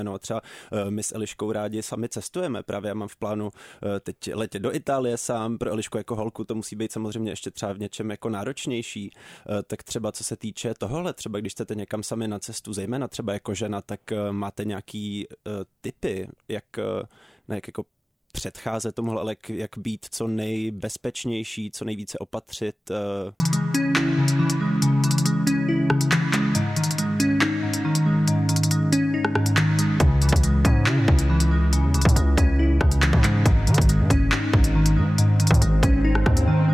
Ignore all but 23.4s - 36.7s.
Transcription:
Already playing: synth keys C#3 E3
23.45 closed hi-hat
23.53 synth keys G#3, closed hi-hat
23.74 synth keys C#4, closed hi-hat
23.96 synth keys E4, clap
24.17 synth keys C#3
24.28 closed hi-hat
24.39 synth keys E3
24.50 closed hi-hat
24.60 synth keys G#3
24.82 synth keys C#3, closed hi-hat
25.04 synth keys E3, closed hi-hat
25.11 closed hi-hat
25.18 closed hi-hat
25.25 synth keys G#3, closed hi-hat
25.47 synth keys C#4, closed hi-hat
25.68 synth keys E4
25.90 synth keys C#3, cross-stick
26.01 closed hi-hat
26.12 synth keys E3, clap, closed hi-hat
26.33 synth keys G#3, clap, closed hi-hat
26.55 synth keys G#2, closed hi-hat
26.76 synth keys D#3, closed hi-hat
26.84 closed hi-hat
26.91 closed hi-hat
26.98 synth keys G#3, closed hi-hat
27.20 synth keys C#4, closed hi-hat
27.41 synth keys D#4, clap
27.63 synth keys G#2
27.73 closed hi-hat
27.85 synth keys D#3
27.95 closed hi-hat
28.06 synth keys G#3
28.28 synth keys G#2, closed hi-hat
28.49 synth keys D#3, closed hi-hat
28.56 closed hi-hat
28.63 closed hi-hat
28.71 synth keys G#3, closed hi-hat
28.92 synth keys C#4, closed hi-hat
29.14 synth keys D#4
29.25 cross-stick
29.35 synth keys G#2, cross-stick
29.46 closed hi-hat
29.57 synth keys D#3, clap, closed hi-hat
29.78 synth keys G#3, closed hi-hat
30.00 808-style bass C#2, synth keys C#3, kick, closed hi-hat
30.22 synth keys E3, closed hi-hat
30.29 808-style bass C#2, kick, closed hi-hat
30.36 closed hi-hat
30.43 synth keys G#3, closed hi-hat
30.65 808-style bass G#2, synth keys C#4, kick, closed hi-hat
30.86 808-style bass C#3, synth keys E4, clap
30.97 808-style bass G#2
31.08 808-style bass C#2, synth keys C#3, kick
31.19 closed hi-hat
31.30 synth keys E3
31.40 closed hi-hat
31.51 synth keys G#3
31.73 synth keys C#3, closed hi-hat
31.84 808-style bass E2
31.94 808-style bass C#2, synth keys E3, closed hi-hat
32.01 808-style bass G#2, kick, closed hi-hat
32.09 closed hi-hat
32.16 808-style bass C#2, synth keys G#3, closed hi-hat
32.37 808-style bass C#2, synth keys C#4, kick, closed hi-hat
32.59 synth keys E4
32.81 808-style bass C#2, synth keys C#3, kick, cross-stick
32.91 closed hi-hat
33.02 synth keys E3, clap, closed hi-hat
33.13 808-style bass G#2, kick
33.24 synth keys G#3, clap, closed hi-hat
33.45 808-style bass G#1, synth keys G#2, kick, closed hi-hat, swell
33.67 808-style bass D#3, synth keys D#3, closed hi-hat
33.74 808-style bass G#1, kick, closed hi-hat
33.81 closed hi-hat
33.89 synth keys G#3, closed hi-hat
33.99 808-style bass G#2
34.10 808-style bass F#1, synth keys C#4, kick, closed hi-hat
34.32 synth keys D#4, clap
34.53 808-style bass G#1, synth keys G#2, kick
34.64 closed hi-hat
34.75 synth keys D#3
34.86 closed hi-hat
34.96 808-style bass G#2, synth keys G#3
35.18 synth keys G#2, closed hi-hat
35.40 synth keys D#3, closed hi-hat
35.47 808-style bass G#2, kick, closed hi-hat
35.54 closed hi-hat
35.61 808-style bass G#1, synth keys G#3, closed hi-hat
35.83 808-style bass G#1, synth keys C#4, kick, closed hi-hat
36.04 synth keys D#4
36.15 cross-stick
36.26 808-style bass D#2, synth keys G#2, kick, cross-stick
36.37 closed hi-hat
36.47 synth keys D#3
36.69 synth keys G#3

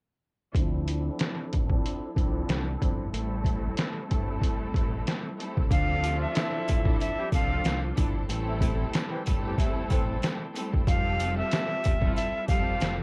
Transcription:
0.54 fingered electric bass D2, string section F3 C4 D4 E4 A4, kick, closed hi-hat
0.88 closed hi-hat
1.19 snare, closed hi-hat
1.53 fingered electric bass A1, kick, closed hi-hat
1.67 string section F3 C4 D4 E4 A4, kick
1.86 closed hi-hat
2.16 fingered electric bass C2, string section F3 C4 D4 E4 A4, kick, closed hi-hat
2.48 fingered electric bass C2, snare, closed hi-hat
2.78 string section F3 C4 D4 E4 A4
2.82 fingered electric bass G1, kick, closed hi-hat
3.13 fingered electric bass A1, string section G3 A3 C4 E4 A4, closed hi-hat
3.45 kick, closed hi-hat
3.77 snare, closed hi-hat
4.07 string section G3 A3 C4 E4 A4
4.11 fingered electric bass G1, kick, closed hi-hat
4.42 kick, closed hi-hat
4.74 fingered electric bass A1, kick, closed hi-hat
5.07 snare, closed hi-hat
5.39 string section G3 A3 C4 E4 A4, closed hi-hat
5.57 fingered electric bass C2, kick
5.71 fingered electric bass D2, string section F3 C4 D4 F4 A4, tonewheel organ F3 D5 C6, flute F5, kick, closed hi-hat, sleigh bells
6.03 horn section C3 A3 F4, closed hi-hat, sleigh bells
6.21 flute E5
6.34 horn section F3 E4 A4, snare, closed hi-hat, sleigh bells
6.68 fingered electric bass A1, kick, closed hi-hat, sleigh bells
6.84 string section F3 C4 D4 E4 A4, kick
7.00 flute E5, closed hi-hat, sleigh bells
7.18 horn section G3 E4 G4
7.32 fingered electric bass C2, string section F3 C4 D4 F4 A4, flute F5, kick, closed hi-hat, sleigh bells
7.51 horn section C3 A3 F4
7.64 fingered electric bass C2, snare, closed hi-hat, sleigh bells
7.94 fingered electric bass G1, string section F3 C4 D4 E4 A4, kick, sleigh bells
7.98 closed hi-hat
8.29 fingered electric bass A1, string section G3 A3 C4 E4 A4, tonewheel organ G5 A5, closed hi-hat, sleigh bells
8.49 horn section C3 A3 E4
8.61 horn section C3 A3 E4, kick, closed hi-hat, sleigh bells
8.94 snare, closed hi-hat, sleigh bells
9.11 horn section E3 C4 G4
9.23 string section G3 A3 C4 E4 A4, closed hi-hat, sleigh bells
9.28 fingered electric bass G1, kick
9.47 horn section E3 C4 G4
9.58 horn section C3 A3 E4, kick, closed hi-hat, sleigh bells
9.90 fingered electric bass A1, horn section E3 C4 A4, kick, closed hi-hat, sleigh bells
10.22 snare, closed hi-hat, sleigh bells
10.55 string section G3 A3 C4 E4 A4, closed hi-hat, sleigh bells
10.73 fingered electric bass G1, kick
10.85 fingered electric bass F1, string section G3 C4 F4 G4 A4, flute F5, tonewheel organ E6, kick, closed hi-hat, sleigh bells
11.20 closed hi-hat, sleigh bells
11.37 flute E5
11.51 snare, closed hi-hat, sleigh bells
11.84 fingered electric bass E1, kick, closed hi-hat, sleigh bells
12.00 string section G3 C4 E4 F4 A4, kick
12.16 flute E5, closed hi-hat, sleigh bells
12.48 fingered electric bass F1, string section G3 C4 F4 G4 A4, flute F5, kick, closed hi-hat, sleigh bells
12.80 fingered electric bass F1, snare, closed hi-hat, sleigh bells

